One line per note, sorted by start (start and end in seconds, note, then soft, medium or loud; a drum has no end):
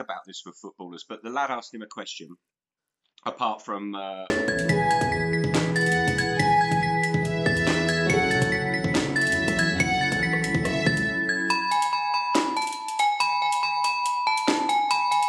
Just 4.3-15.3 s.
4.30 4.66 A3 medium
4.30 4.68 A3 medium
4.30 4.65 B3 medium
4.30 4.66 C#4 medium
4.30 4.69 A4 soft
4.30 4.70 B4 soft
4.30 4.70 C#5 medium
4.30 4.45 A6 medium
4.48 4.68 A1 loud
4.48 4.67 G#6 medium
4.48 kick loud
4.48 closed hi-hat soft
4.59 closed hi-hat medium
4.65 8.04 E3 medium
4.65 8.05 E4 medium
4.69 5.00 E1 loud
4.69 8.06 E3 medium
4.69 11.46 E4 medium
4.69 8.06 G#4 medium
4.69 8.06 B4 medium
4.69 8.07 B4 medium
4.69 5.09 G#5 medium
4.69 4.88 B6 loud
4.69 kick loud
4.69 closed hi-hat medium
4.90 5.10 G#6 medium
4.90 closed hi-hat medium
5.01 5.22 E2 loud
5.01 kick medium
5.01 closed hi-hat medium
5.12 5.31 B6 medium
5.33 5.52 B6 medium
5.44 5.88 E1 loud
5.44 kick loud
5.54 snare loud
5.54 clap loud
5.54 closed hi-hat medium
5.76 6.36 F#5 medium
5.76 6.16 A6 medium
5.76 closed hi-hat soft
5.81 closed hi-hat medium
5.86 6.07 E2 loud
5.86 closed hi-hat medium
5.92 closed hi-hat medium
6.08 6.38 E1 loud
6.08 kick medium
6.08 closed hi-hat medium
6.18 6.38 G#6 medium
6.18 closed hi-hat medium
6.39 6.70 E1 loud
6.39 6.79 G#5 loud
6.39 6.59 B6 loud
6.39 kick loud
6.39 closed hi-hat medium
6.61 6.80 G#6 medium
6.72 6.92 E1 loud
6.72 kick loud
6.72 closed hi-hat medium
6.83 7.02 B6 medium
7.03 7.22 B6 medium
7.03 closed hi-hat medium
7.14 7.45 E1 loud
7.14 kick loud
7.25 8.06 E5 loud
7.25 closed hi-hat medium
7.46 8.07 E2 loud
7.46 7.86 A6 medium
7.46 kick loud
7.57 closed hi-hat medium
7.67 snare loud
7.67 clap loud
7.89 8.08 G#6 medium
7.89 closed hi-hat medium
8.06 8.32 F#1 loud
8.06 11.44 F#3 medium
8.06 11.47 F#3 medium
8.06 11.46 C#4 medium
8.06 11.47 C#4 medium
8.06 11.47 A4 medium
8.06 8.50 F#5 loud
8.06 8.29 C#7 loud
8.06 kick loud
8.06 closed hi-hat medium
8.11 11.47 E4 medium
8.11 11.48 A4 medium
8.31 8.41 C#3 loud
8.31 8.50 A6 medium
8.31 closed hi-hat medium
8.42 8.75 F#1 loud
8.42 kick medium
8.42 closed hi-hat medium
8.52 8.71 B6 medium
8.74 8.84 A1 loud
8.74 8.93 B6 medium
8.84 9.28 F#1 loud
8.84 kick loud
8.95 snare loud
8.95 clap medium
8.95 closed hi-hat medium
9.16 9.76 E5 medium
9.16 9.56 A6 medium
9.16 closed hi-hat soft
9.21 closed hi-hat medium
9.27 9.39 F#2 loud
9.27 closed hi-hat medium
9.32 closed hi-hat medium
9.37 9.48 F#1 loud
9.48 9.71 A1 loud
9.48 kick medium
9.48 closed hi-hat medium
9.59 9.78 G#6 medium
9.59 closed hi-hat medium
9.69 9.79 F#2 loud
9.79 10.11 F#1 loud
9.79 10.20 F#5 loud
9.79 9.99 C#7 loud
9.79 kick loud
9.79 closed hi-hat medium
10.01 10.20 A6 medium
10.12 10.45 A1 loud
10.12 kick medium
10.12 closed hi-hat medium
10.23 10.42 B6 medium
10.33 cross-stick medium
10.44 10.54 C#2 loud
10.44 10.63 B6 medium
10.44 closed hi-hat medium
10.55 10.77 F#1 loud
10.55 kick loud
10.65 11.05 E5 medium
10.65 cross-stick loud
10.65 closed hi-hat medium
10.76 10.86 G#1 loud
10.86 11.07 C#2 loud
10.86 11.26 A6 medium
10.86 kick loud
10.97 closed hi-hat medium
11.29 11.48 G#6 medium
11.50 11.69 B5 loud
11.50 closed hi-hat medium
11.71 11.91 G#5 medium
11.71 closed hi-hat medium
11.82 closed hi-hat medium
11.93 12.12 B5 medium
12.14 12.33 B5 medium
12.35 snare loud
12.35 clap medium
12.35 closed hi-hat medium
12.57 12.97 A5 medium
12.57 closed hi-hat soft
12.62 closed hi-hat medium
12.67 closed hi-hat medium
12.72 closed hi-hat medium
12.88 closed hi-hat medium
12.99 13.18 G#5 medium
12.99 closed hi-hat medium
13.20 13.39 B5 loud
13.20 closed hi-hat medium
13.42 13.61 G#5 medium
13.52 closed hi-hat medium
13.63 13.82 B5 medium
13.84 14.03 B5 medium
13.84 closed hi-hat medium
14.06 closed hi-hat medium
14.27 14.67 A5 medium
14.37 closed hi-hat medium
14.48 snare loud
14.48 clap medium
14.69 14.88 G#5 medium
14.69 closed hi-hat medium
14.91 15.10 B5 loud
14.91 closed hi-hat medium
15.11 15.29 G#5 medium
15.11 closed hi-hat medium
15.23 closed hi-hat medium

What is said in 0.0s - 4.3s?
about this for footballers. But the lad asked him a question. Apart from uh,